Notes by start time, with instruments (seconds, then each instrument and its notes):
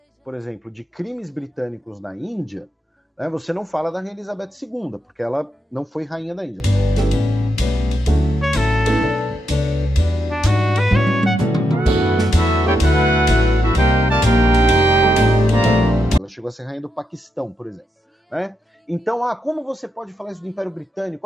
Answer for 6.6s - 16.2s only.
6.64 upright bass G1, steel-string acoustic guitar E3 B3 D4 G4, hi-hat pedal, ride
6.96 grand piano A3 B3 C#4 E4 G4, snare, ride
7.11 upright bass A1, steel-string acoustic guitar A2 G3 B3 C#4, ride
7.58 upright bass B1, steel-string acoustic guitar A2 G3 B3 C#4, hi-hat pedal, ride
7.91 ride
8.06 upright bass D2, steel-string acoustic guitar D3 F#3 C#4 E4, grand piano A3 C#4 D4 E4 F#4, ride
8.42 trumpet C#5
8.53 upright bass A1, steel-string acoustic guitar D3 F#3 C#4 E4, trumpet A4, hi-hat pedal, ride
8.86 grand piano A3 B3 C#4 D4 E4, ride
9.02 upright bass B1, steel-string acoustic guitar B3 D4 A4 C#5
9.35 muted upright bass stroke
9.48 upright bass C#2, steel-string acoustic guitar B3 D4 A4 C#5, hi-hat pedal, ride
9.96 upright bass E2, steel-string acoustic guitar E3 G3 D4, ride
10.00 steel-string acoustic guitar F#4
10.31 trumpet D4
10.43 upright bass G#2, steel-string acoustic guitar E3 G3 D4 F#4, trumpet F#4, hi-hat pedal, ride
10.76 trumpet B4, ride
10.91 upright bass A2, steel-string acoustic guitar A2 G3 C#4 F#4, grand piano G3 B3 C#4 E4 F#4, high tom
10.96 trumpet C#5
11.07 high tom
11.23 trumpet F#5, high tom
11.39 steel-string acoustic guitar A2 G3 C#4 F#4, upright bass B2, grand piano G3 B3 C#4 E4 A4, hi-hat pedal, mid tom
11.55 mid tom
11.70 trombone section A3 B3 F#4, trumpet section E4 A4 B4 F#5, mid tom
11.86 upright bass F#2, steel-string acoustic guitar D3 F#3 B3 E4, trombone section E3 B3 D4 F#4, grand piano A3 B3 D4 E4 F#4, kick, crash
12.19 snare
12.32 upright bass E2, steel-string acoustic guitar D3 F#3 B3 E4, trombone section A3 B3 E4, trumpet section B3 F#4 A4 E5, hi-hat pedal, ride
12.65 grand piano A3 B3 D4 E4 F#4, trumpet section E4 A4 C#5 G5, trombone section G4
12.80 upright bass D2, steel-string acoustic guitar D3 F#3 B3 E4, trombone section A3 B3 F#4, trumpet section E4 A4 B4 F#5, ride
13.27 upright bass A1, steel-string acoustic guitar D3 F#3 B3 E4, hi-hat pedal, ride
13.61 trombone section A3 B3 E4, trumpet section B3 F#4 A4 E5
13.75 upright bass C2, steel-string acoustic guitar C3 G3 A#3 D#4, trombone section D#3 A#3 C4 D#4 G4, trumpet section D#4 A#4 C5 G5, ride
14.08 trombone section A3, trumpet section F4 A#4 D5 A5
14.22 upright bass A#1, steel-string acoustic guitar C3 G3 A#3 D#4, trombone section A#3 D#4 G4, trumpet section D#4 A#4 C5 G5, hi-hat pedal, ride
14.54 ride
14.69 upright bass F1, steel-string acoustic guitar F2 D#3 A3, trombone section G3 D5, ride
14.73 steel-string acoustic guitar D4
15.02 grand piano G3 C4 D#4 A4 D5
15.16 upright bass A1, steel-string acoustic guitar F2 D#3 A3 D4, hi-hat pedal, ride
15.49 trombone section D3 F3 A#3, trumpet section F4 C5 D5 A#5, ride
15.64 upright bass A#1, steel-string acoustic guitar A#2 E3 A3 D4, trombone section D3 C4 F4, grand piano F3 A3 C4 D4 E5, ride
16.11 upright bass C2, steel-string acoustic guitar A#2 E3 A3 D4, trombone section D3 F3 A3, trumpet section F4 C5 D5 A5, hi-hat pedal, ride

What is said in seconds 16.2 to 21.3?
ela chegou a ser rainha do Paquistão, por exemplo. Né? Então, ah, como você pode falar isso do Império Britânico?